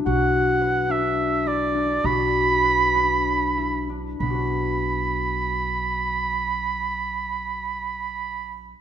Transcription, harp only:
\new Staff \with { instrumentName = "Harp" } { \time 7/8 \key b \minor \tempo 4 = 92 fis'4 b'8 d'4 e'8 d'8 | fis'4 b'8 d'4 e'8 d'8 | <b d' fis' b'>2.~ <b d' fis' b'>8~ | <b d' fis' b'>2.~ <b d' fis' b'>8 | }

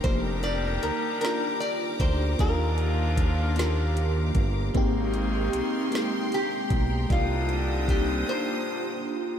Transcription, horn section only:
\new Staff \with { instrumentName = "Horn section" } { \clef bass \time 6/8 \key c \minor \tempo 4. = 51 <ees g d' g'>2~ <ees g d' g'>8 r8 | <d f bes f'>2~ <d f bes f'>8 r8 | <c ees bes ees'>2~ <c ees bes ees'>8 r8 | <bes, d g d'>2~ <bes, d g d'>8 r8 | }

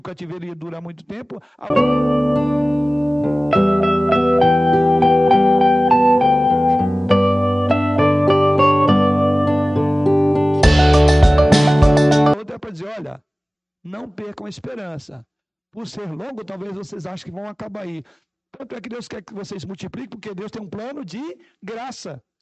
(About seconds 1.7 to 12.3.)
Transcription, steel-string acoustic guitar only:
\new Staff \with { instrumentName = "Steel-string acoustic guitar" } { \time 6/8 \key d \major \tempo 4. = 68 << { b4 d'2 | g4 b4 g'8 b8 | g4 b2 | b4 d'4 g'8 d'8 |
b4 d'4 g'8 d'8 | a8 d'8 a4. a'8 | } \\ { <d, d>2~ <d, d>8 d,8 | e,4. e4. | e,4. d,8 e,8 fis,8 | g,4. d4. |
g,4. d4. | d,4. d4. | } >> }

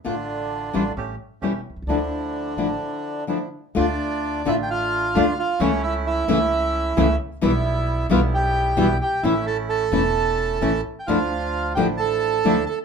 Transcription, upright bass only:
\new Staff \with { instrumentName = "Upright bass" } { \clef bass \time 4/4 \key d \minor \tempo 4 = 131 a,,4~ a,,16. r32 a,,16. r32 a,,16. r8 r32 e,,16. r16 b,,32 c,32 cis,32 | d,4~ d,16. r32 a,,16. r2 r32 | d,4~ d,16. r32 a,,4~ a,,16. r32 d,16. r8 r32 | cis,4~ cis,16. r32 cis,4~ cis,16. r32 cis,16. r8 r32 |
b,,4~ b,,16. r32 b,,4~ b,,16. r32 b,,16. r8 r32 | a,,4~ a,,16. r32 e,,4~ e,,16. r32 a,,16. r8 r32 | d,4~ d,16. r32 a,,4~ a,,16. r32 d,16. r8 r32 | }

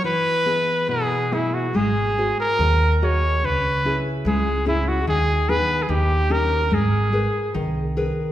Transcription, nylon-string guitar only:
\new Staff \with { instrumentName = "Nylon-string guitar" } { \time 2/4 \key gis \minor \tempo 4 = 72 e8 <b e' gis'>8 b,8 <b e' gis'>8 | gis8 <fis' gis' bis'>8 dis8 <fis' gis' dis''>8 | cis8 <cis' e' gis'>8 gis8 <cis' e' gis'>8 | dis8 <b dis' gis'>8 dis8 <cis' dis' g'>8 |
gis8 <gis' ais' b'>8 dis8 <gis' ais' b'>8 | }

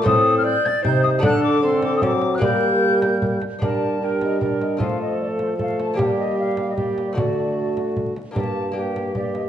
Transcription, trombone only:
\new Staff \with { instrumentName = "Trombone" } { \time 3/4 \key g \minor \tempo 4 = 152 c'4. r8 ees'4 | d'4 c'2 | bes2~ bes8 r8 | d'4 d'4 d'4 |
a2 a4 | bes2 bes4 | a2~ a8 r8 | bes4 bes4 bes4 | }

